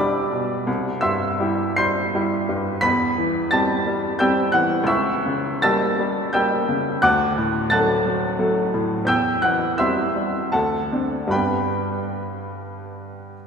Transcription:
Already playing: B1 B2 G3 D4 G4 D5 E5 F#5 B5 D6 E6 F#6
0.32 B2
0.67 C2
1.01 G2 E5 C6 E6
1.40 G3 E4 G4
1.76 G3 C6 G6 C7
2.15 G3 E4 G4
2.49 G2
2.81 E2 B5 B6
3.18 E3
3.51 G3 C4 G4 A5 A6
3.87 G3
4.19 G3 C4 G4 G5 E6 G6
4.52 E3 F#5 F#6
4.83 C#2 E6
4.88 E5 C#6
5.26 C#3
5.62 G3 A#3 G4 A5 E6 A6
5.99 G3
6.33 G3 A#3 G4 G5 E6 G6
6.69 C#3
7.02 D2 F#5 D6 F#6
7.38 A2
7.70 F#3 A3 A4 A5 F#6 A6
8.05 F#3
8.39 F#3 A3 A4
8.74 A2
9.05 E2 G5 E6 G6
9.42 E3 F#5 F#6
9.78 G3 C4 G4 E5 C6 E6
10.16 G3
10.52 D2 A4 F#5 A5
10.92 C4 D4
11.27 G2 G3 B3 D4 B5
11.32 B4 G5

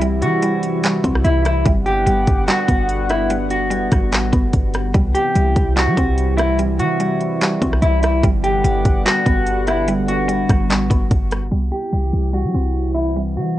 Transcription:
Already playing: C2 C3 E3 G3 C4 E4
0.01 G3, closed hi-hat
0.22 E3 F#4, closed hi-hat
0.42 G3, closed hi-hat
0.63 closed hi-hat
0.84 G3, clap, closed hi-hat
1.04 C2 C4, kick, closed hi-hat
1.15 cross-stick
1.25 C2 E4, closed hi-hat
1.45 E4, cross-stick, closed hi-hat
1.66 G1 D3 G3 B3 F#5, kick, closed hi-hat
1.86 G4, closed hi-hat
2.06 G1 G3, closed hi-hat
2.27 G1, kick, closed hi-hat
2.48 G3 F#4, clap, closed hi-hat
2.68 G1 B3, kick, closed hi-hat
2.89 closed hi-hat
3.10 E4, cross-stick, closed hi-hat
3.30 G3, closed hi-hat
3.51 F#4, closed hi-hat
3.70 G3, closed hi-hat
3.92 G1, kick, cross-stick, closed hi-hat
4.12 A1 G3, clap, closed hi-hat
4.33 G1 B3, kick, closed hi-hat
4.53 G1, kick, closed hi-hat
4.74 cross-stick, closed hi-hat
4.94 C2 C3 E3 G3 E4, kick, closed hi-hat
5.15 G4, closed hi-hat
5.35 C2 G3, closed hi-hat
5.56 C2, kick, closed hi-hat
5.76 G3 F#4, clap, closed hi-hat
5.87 G3
5.97 C2 C4, kick, closed hi-hat
6.18 closed hi-hat
6.37 E4, cross-stick, closed hi-hat
6.59 G3, closed hi-hat
6.79 E3 F#4, closed hi-hat
7.00 G3, closed hi-hat
7.21 closed hi-hat
7.41 G3, clap, closed hi-hat
7.62 C2 C4, kick, closed hi-hat
7.73 cross-stick
7.82 C2 E4, closed hi-hat
8.03 E4, cross-stick, closed hi-hat
8.23 G1 D3 G3 B3 F#5, kick, closed hi-hat
8.44 G4, closed hi-hat
8.64 G1 G3, closed hi-hat
8.85 G1, kick, closed hi-hat
9.05 G3 F#4, clap, closed hi-hat
9.26 G1 B3, kick, closed hi-hat
9.46 closed hi-hat
9.67 E4, cross-stick, closed hi-hat
9.88 G3, closed hi-hat
10.08 F#4, closed hi-hat
10.28 G3, closed hi-hat
10.49 G1, kick, cross-stick, closed hi-hat
10.70 A1 G3, clap, closed hi-hat
10.90 G1 B3, kick, closed hi-hat
11.11 G1, kick, closed hi-hat
11.31 cross-stick, closed hi-hat
11.52 C2 C3 E3 G3 E4
11.72 G4
11.93 C2 G3
12.13 C2
12.33 G3 F#4
12.44 G3
12.55 C2 C4
12.95 E4
13.16 G3
13.37 E3 F#4

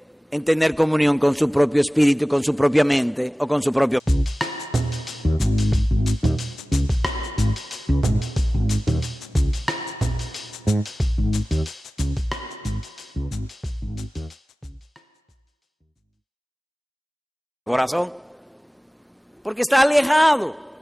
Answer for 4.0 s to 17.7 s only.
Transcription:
4.07 C#2, kick, open hi-hat, shaker
4.26 open hi-hat, shaker
4.41 cross-stick, open hi-hat, shaker
4.60 shaker
4.74 open hi-hat, low conga, shaker
4.92 open hi-hat, shaker
5.07 open hi-hat, shaker
5.25 D#2
5.40 G#1, shaker
5.58 open hi-hat, shaker
5.72 kick, open hi-hat, shaker
5.91 G#1
6.06 open hi-hat, shaker
6.23 D#2, open hi-hat, low conga, shaker
6.39 open hi-hat, shaker
6.58 shaker
6.71 C#2, open hi-hat, shaker
6.89 kick, open hi-hat, shaker
7.04 kick, cross-stick, open hi-hat, shaker
7.24 shaker
7.38 G#1, open hi-hat, shaker
7.56 open hi-hat, shaker
7.71 open hi-hat, shaker
7.89 C#2
8.03 G#1, low conga, shaker
8.22 open hi-hat, shaker
8.36 kick, open hi-hat, shaker
8.54 G#1
8.69 open hi-hat, shaker
8.87 D#2, open hi-hat, low conga, shaker
9.02 open hi-hat, shaker
9.21 shaker
9.35 C#2, kick, open hi-hat, shaker
9.53 open hi-hat, shaker
9.68 cross-stick, open hi-hat, shaker
9.87 shaker
10.01 kick, open hi-hat, low conga, shaker
10.19 open hi-hat, shaker
10.34 open hi-hat, shaker
10.53 shaker
10.67 G#2, shaker
10.86 open hi-hat, shaker
11.00 kick, open hi-hat, shaker
11.18 G#1
11.33 open hi-hat, shaker
11.51 D#2, open hi-hat, shaker
11.66 open hi-hat, shaker
11.85 shaker
11.98 C#2, open hi-hat, shaker
12.17 kick, open hi-hat, shaker
12.32 cross-stick, open hi-hat, shaker
12.51 shaker
12.65 G#1, open hi-hat, shaker
12.83 open hi-hat, shaker
12.98 open hi-hat, shaker
13.16 C#2
13.31 G#1, shaker
13.49 open hi-hat, shaker
13.64 kick, open hi-hat, shaker
13.82 G#1
13.97 open hi-hat, shaker
14.15 D#2, open hi-hat, shaker
14.30 open hi-hat, shaker
14.49 shaker
14.63 C#2, kick, open hi-hat, shaker
14.81 open hi-hat, shaker
14.96 cross-stick, open hi-hat, shaker
15.15 shaker
15.29 kick, open hi-hat, shaker
15.47 open hi-hat, shaker
15.62 open hi-hat, shaker
15.80 D#2
15.95 G#1, shaker
16.13 open hi-hat, shaker

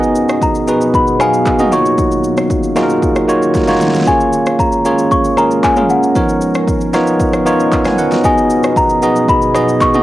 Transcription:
Already playing: B2 F#3 B3 D#4 F#4 G#4 D#5 G#5
0.03 shaker
0.15 shaker
0.29 cross-stick, shaker
0.42 A#5, kick, shaker
0.55 shaker
0.67 B3 D#4 F#4 G#4 B4, shaker
0.81 shaker
0.94 B5, kick, shaker
1.07 shaker
1.19 B3 D#4 F#4 G#4 F5 G#5, cross-stick, shaker
1.34 shaker
1.46 kick, clap, shaker
1.59 B3 D#4 F#4 G#4 D#5, mid tom, shaker
1.71 D#3 A#3 C#4 D#4 F4 F#4 C#5 F5 C#6, shaker
1.86 shaker
1.98 kick, shaker
2.12 shaker
2.24 shaker
2.37 cross-stick, shaker
2.50 kick, shaker
2.63 shaker
2.76 A#3 D#4 F4 F#4 G#4, cross-stick, snare, shaker
2.83 A#4
2.90 shaker
3.02 kick, shaker
3.16 cross-stick, shaker
3.28 A#3 D#4 F4 F#4 C#5, shaker
3.42 shaker
3.55 kick, snare, shaker
3.62 snare
3.68 A#3 D#4 F4 F#4 C#5, snare, shaker
3.75 snare
3.81 snare, shaker
3.88 snare
3.94 snare, shaker
4.01 snare
4.06 G#3 A#3 C#4 F4 G#4 A#4 C#5 G#5, kick, shaker
4.20 shaker
4.33 shaker
4.46 cross-stick, shaker
4.59 A#5, kick, shaker
4.72 shaker
4.85 A#3 C#4 F4 G#4 C#5, shaker
4.99 shaker
5.11 C#6, kick, shaker
5.25 shaker
5.37 A#3 C#4 F4 G#4 A#4 A#5, cross-stick, shaker
5.51 shaker
5.64 G#5, kick, clap, shaker
5.76 A#3 C#4 F4 G#4 A#4, mid tom, shaker
5.90 F#5, shaker
6.03 shaker
6.15 F3 B3 D#4 A#4 C#5, kick, shaker
6.29 shaker
6.41 shaker
6.55 cross-stick, shaker
6.68 kick, shaker
6.81 shaker
6.93 B3 D#4 F4 A#4 C#5, cross-stick, snare, shaker
7.07 shaker
7.20 kick, shaker
7.33 cross-stick, shaker
7.46 B3 D#4 F4 A#4 C#5, shaker
7.60 shaker
7.72 kick, clap, shaker
7.85 B4 G#5, cross-stick, snare, mid tom, shaker
7.98 A#4 F#5, shaker
8.12 F#4 D#5, snare, shaker
8.24 B2 F#3 B3 D#4 F#4 G#4 D#5 G#5, kick, shaker
8.38 shaker
8.50 shaker
8.64 cross-stick, shaker
8.76 A#5, kick, shaker
8.90 shaker
9.02 B3 D#4 F#4 G#4 D#5, shaker
9.16 shaker
9.29 B5, kick, shaker
9.42 shaker
9.54 B3 D#4 F#4 G#4 D#5, cross-stick, shaker
9.69 shaker
9.81 C#6, kick, clap, shaker
9.94 B3 D#4 F#4 G#4 D#5, mid tom, shaker

